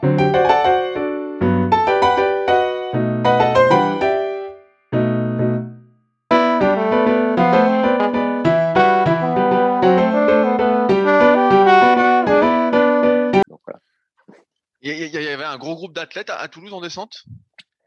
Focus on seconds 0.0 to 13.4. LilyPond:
<<
  \new Staff \with { instrumentName = "Grand piano" } { \time 4/4 \key e \minor \tempo 4 = 196 r8 <g' g''>8 <fis' c'' d'' fis''>8 <a' d'' fis'' gis'' a''>8 <fis' c'' d'' fis''>4 <d' fis' a' d''>4~ | <d' fis' a' d''>8 r4 <a' a''>8 <g' b' d'' g''>8 <b' fis'' g'' b''>8 <g' b' d'' g''>4 | <fis' b' dis'' fis''>4. r4 <b' dis'' fis'' b''>8 <a' dis'' fis'' a''>8 <c'' c'''>8 | <b' fis'' g'' b''>4 <g' d'' e'' g''>4. r4. |
r1 | r8 <b b' d''>4 <g g' g''>4 <b b' d''>8 <b b' d''>4 | <f f' f''>8 <a a' c''>4 <b b' d''>4 <b b' d''>4 <e e' e''>8~ | <e e' e''>8 <g e' b'>4 <e e' e''>4 <g g' b'>8 <g g' b'>4 |
<fis fis' fis''>8 <a a' c''>4 <a a' c''>4 <a a' b'>4 <g g' g''>8~ | <g g' g''>8 <b b' d''>4 <g g' g''>4 <b b' d''>8 <b b' d''>4 | <gis gis' gis''>8 <b b' d''>4 <b b' d''>4 <b b' d''>4 <g g' g''>8 | }
  \new Staff \with { instrumentName = "Grand piano" } { \clef bass \time 4/4 \key e \minor <d fis c'>8 r2. r8 | r8 <g, fis b>8 r2. | r4. <b, a dis'>2~ <b, a dis'>8 | <e g d'>8 r2. r8 |
<b, a dis'>4. <b, a dis'>8 r2 | r1 | r1 | r1 |
r1 | r1 | r1 | }
  \new Staff \with { instrumentName = "Trombone" } { \time 4/4 \key e \minor r1 | r1 | r1 | r1 |
r1 | r8 e'4 d'8 a2 | b4 c'4 gis8 gis4 r8 | r8 fis'4 e'8 b2 |
c'4 d'4 b8 b4 r8 | d'4 g'4 fis'4 fis'4 | d'8 e'4 d'2 r8 | }
>>